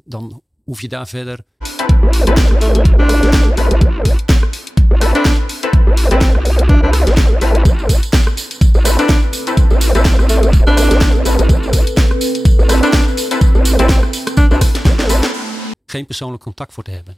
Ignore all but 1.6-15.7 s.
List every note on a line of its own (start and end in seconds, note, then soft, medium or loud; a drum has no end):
1.65 open hi-hat loud
1.79 2.24 C4 medium
1.79 2.24 E4 medium
1.79 2.24 A4 medium
1.79 2.24 B4 loud
1.79 closed hi-hat medium
1.89 kick loud
1.89 closed hi-hat medium
2.03 2.25 A1 medium
2.13 open hi-hat loud
2.27 2.49 A1 medium
2.27 2.39 C4 medium
2.27 2.39 E4 medium
2.27 2.39 A4 medium
2.27 2.39 B4 loud
2.27 closed hi-hat medium
2.37 kick loud
2.37 snare loud
2.37 closed hi-hat medium
2.51 2.97 A1 loud
2.51 cross-stick medium
2.61 2.70 A3 medium
2.61 open hi-hat loud
2.75 2.82 A3 medium
2.75 closed hi-hat medium
2.85 kick loud
2.85 closed hi-hat medium
2.99 3.21 A1 medium
2.99 3.11 C4 medium
2.99 3.47 D4 medium
2.99 3.11 E4 medium
2.99 3.11 A4 medium
2.99 3.11 B4 medium
3.09 cross-stick medium
3.09 open hi-hat loud
3.23 3.56 A1 loud
3.23 snare soft
3.23 closed hi-hat medium
3.33 kick loud
3.33 snare loud
3.33 closed hi-hat medium
3.57 3.69 A1 loud
3.57 3.72 C4 medium
3.57 3.72 E4 medium
3.57 3.72 A4 medium
3.57 3.72 B4 medium
3.57 open hi-hat loud
3.71 3.80 A1 loud
3.71 closed hi-hat medium
3.81 4.17 A1 loud
3.81 kick loud
3.81 closed hi-hat medium
4.05 kick medium
4.05 open hi-hat loud
4.19 closed hi-hat medium
4.29 kick loud
4.29 snare loud
4.29 closed hi-hat soft
4.43 cross-stick medium
4.53 open hi-hat loud
4.67 closed hi-hat medium
4.77 kick loud
4.77 closed hi-hat medium
4.91 5.13 A1 loud
5.01 5.13 C4 medium
5.01 5.13 E4 medium
5.01 5.13 A4 medium
5.01 5.13 B4 medium
5.01 cross-stick medium
5.01 open hi-hat loud
5.15 5.27 C4 loud
5.15 5.36 D4 medium
5.15 5.27 E4 medium
5.15 5.27 A4 medium
5.15 5.27 B4 loud
5.15 closed hi-hat medium
5.25 kick loud
5.25 snare loud
5.25 closed hi-hat medium
5.49 open hi-hat loud
5.63 6.08 C4 medium
5.63 6.08 E4 medium
5.63 6.08 A4 medium
5.63 6.08 B4 loud
5.63 closed hi-hat medium
5.73 kick loud
5.73 closed hi-hat medium
5.87 6.09 A1 loud
5.97 open hi-hat loud
6.11 6.33 A1 loud
6.11 6.18 C4 medium
6.11 6.23 C4 medium
6.11 6.23 E4 medium
6.11 6.23 A4 medium
6.11 6.23 B4 loud
6.11 closed hi-hat medium
6.21 6.30 C4 medium
6.21 kick loud
6.21 snare loud
6.21 closed hi-hat soft
6.35 6.81 B1 loud
6.35 cross-stick medium
6.45 open hi-hat loud
6.59 closed hi-hat medium
6.69 6.78 D4 medium
6.69 kick loud
6.69 closed hi-hat medium
6.83 7.05 C2 medium
6.83 6.95 C4 medium
6.83 6.90 D4 medium
6.83 6.95 E4 medium
6.83 6.95 A4 medium
6.83 6.95 B4 medium
6.93 cross-stick medium
6.93 open hi-hat loud
7.07 7.40 A1 loud
7.07 snare soft
7.07 closed hi-hat medium
7.17 kick loud
7.17 snare loud
7.17 closed hi-hat medium
7.41 7.64 A1 medium
7.41 7.63 C4 medium
7.41 7.63 E4 medium
7.41 7.63 A4 medium
7.41 7.63 B4 medium
7.41 open hi-hat loud
7.55 closed hi-hat medium
7.65 8.01 A1 medium
7.65 15.29 C4 medium
7.65 15.29 A4 medium
7.65 15.29 B4 medium
7.65 kick loud
7.65 closed hi-hat medium
7.65 tambourine medium
7.79 tambourine soft
7.89 kick medium
7.89 open hi-hat loud
7.89 tambourine medium
8.03 closed hi-hat medium
8.03 tambourine soft
8.13 kick loud
8.13 snare loud
8.13 closed hi-hat medium
8.13 tambourine medium
8.27 cross-stick medium
8.27 tambourine soft
8.37 open hi-hat loud
8.37 tambourine medium
8.51 closed hi-hat medium
8.51 tambourine soft
8.61 kick loud
8.61 closed hi-hat medium
8.61 tambourine medium
8.74 8.97 A1 loud
8.74 tambourine soft
8.85 8.97 C4 medium
8.85 8.97 E4 medium
8.85 8.97 A4 medium
8.85 8.97 B4 medium
8.85 cross-stick medium
8.85 open hi-hat loud
8.85 tambourine medium
8.99 9.11 C4 loud
8.99 9.20 D4 medium
8.99 9.11 E4 medium
8.99 9.11 A4 medium
8.99 9.11 B4 loud
8.99 closed hi-hat medium
8.99 tambourine soft
9.09 kick loud
9.09 snare loud
9.09 closed hi-hat soft
9.09 tambourine soft
9.23 tambourine soft
9.33 open hi-hat loud
9.33 tambourine medium
9.47 9.92 C4 loud
9.47 9.92 E4 medium
9.47 9.92 A4 medium
9.47 9.92 B4 loud
9.47 closed hi-hat medium
9.47 tambourine soft
9.57 kick loud
9.57 closed hi-hat medium
9.57 tambourine medium
9.70 9.93 A1 loud
9.70 tambourine soft
9.81 open hi-hat loud
9.81 tambourine medium
9.95 10.17 A1 loud
9.95 10.07 C4 medium
9.95 10.07 E4 medium
9.95 10.07 A4 medium
9.95 10.07 B4 medium
9.95 closed hi-hat medium
9.95 tambourine soft
10.05 kick loud
10.05 snare loud
10.05 closed hi-hat soft
10.05 tambourine soft
10.19 10.65 A1 loud
10.19 cross-stick medium
10.19 tambourine soft
10.29 10.38 A3 medium
10.29 open hi-hat loud
10.29 tambourine medium
10.43 10.50 A3 medium
10.43 closed hi-hat medium
10.43 tambourine soft
10.53 kick loud
10.53 closed hi-hat medium
10.53 tambourine medium
10.67 10.89 A1 loud
10.67 10.79 C4 medium
10.67 11.15 D4 medium
10.67 10.79 E4 medium
10.67 10.79 A4 medium
10.67 10.79 B4 medium
10.67 tambourine soft
10.77 cross-stick medium
10.77 open hi-hat loud
10.77 tambourine medium
10.91 11.24 A1 loud
10.91 snare soft
10.91 closed hi-hat medium
10.91 tambourine soft
11.01 kick loud
11.01 snare loud
11.01 closed hi-hat medium
11.01 tambourine medium
11.15 tambourine soft
11.25 11.37 A1 loud
11.25 11.40 C4 medium
11.25 11.40 E4 medium
11.25 11.40 A4 medium
11.25 11.40 B4 medium
11.25 open hi-hat loud
11.25 tambourine medium
11.39 11.48 A1 loud
11.39 closed hi-hat medium
11.39 tambourine soft
11.49 11.85 A1 medium
11.49 kick loud
11.49 closed hi-hat medium
11.49 tambourine soft
11.63 tambourine soft
11.73 kick medium
11.73 open hi-hat loud
11.73 tambourine medium
11.87 closed hi-hat medium
11.87 tambourine soft
11.97 kick loud
11.97 snare loud
11.97 closed hi-hat medium
11.97 tambourine medium
12.11 cross-stick medium
12.11 tambourine soft
12.21 open hi-hat loud
12.21 tambourine medium
12.35 closed hi-hat medium
12.35 tambourine soft
12.45 kick loud
12.45 closed hi-hat medium
12.45 tambourine medium
12.59 12.81 A1 loud
12.59 tambourine soft
12.69 12.81 C4 medium
12.69 12.81 E4 medium
12.69 12.81 A4 medium
12.69 12.81 B4 medium
12.69 cross-stick medium
12.69 open hi-hat loud
12.69 tambourine medium
12.83 12.95 C4 loud
12.83 13.04 D4 loud
12.83 12.95 E4 medium
12.83 12.95 A4 medium
12.83 12.95 B4 loud
12.83 closed hi-hat medium
12.83 tambourine soft
12.93 kick loud
12.93 snare loud
12.93 closed hi-hat medium
12.93 tambourine medium
13.08 tambourine soft
13.17 open hi-hat loud
13.17 tambourine medium
13.31 13.76 C4 medium
13.31 13.76 E4 medium
13.31 13.76 A4 medium
13.31 13.76 B4 loud
13.31 closed hi-hat medium
13.31 tambourine soft
13.41 kick loud
13.41 closed hi-hat medium
13.41 tambourine soft
13.55 13.77 A1 loud
13.55 tambourine soft
13.65 open hi-hat loud
13.65 tambourine medium
13.79 14.01 A1 loud
13.79 13.86 C4 medium
13.79 13.91 C4 medium
13.79 13.91 E4 medium
13.79 13.91 A4 medium
13.79 13.91 B4 loud
13.79 closed hi-hat medium
13.79 tambourine soft
13.89 13.98 C4 medium
13.89 kick loud
13.89 snare loud
13.89 closed hi-hat medium
13.89 tambourine medium
14.03 cross-stick medium
14.03 tambourine soft
14.13 open hi-hat loud
14.13 tambourine medium
14.27 cross-stick medium
14.27 closed hi-hat medium
14.27 tambourine soft
14.37 14.46 D4 loud
14.37 kick loud
14.37 closed hi-hat medium
14.37 tambourine medium
14.51 14.60 B1 medium
14.51 14.63 C4 medium
14.51 14.58 D4 medium
14.51 14.63 E4 medium
14.51 14.63 A4 medium
14.51 14.63 B4 medium
14.51 tambourine soft
14.61 kick medium
14.61 cross-stick medium
14.61 open hi-hat loud
14.61 tambourine medium
14.75 snare soft
14.75 closed hi-hat medium
14.75 tambourine soft
14.85 15.21 A1 loud
14.85 kick loud
14.85 snare medium
14.85 closed hi-hat medium
14.85 tambourine medium
14.99 snare medium
14.99 tambourine soft
15.09 15.24 C4 medium
15.09 15.24 E4 medium
15.09 15.24 A4 medium
15.09 15.24 B4 medium
15.09 open hi-hat loud
15.09 tambourine medium
15.23 snare medium
15.23 closed hi-hat medium
15.23 tambourine soft
15.33 15.74 A3 medium
15.33 15.74 C4 medium
15.33 15.74 A4 medium
15.33 15.74 B4 medium
15.33 downlifter medium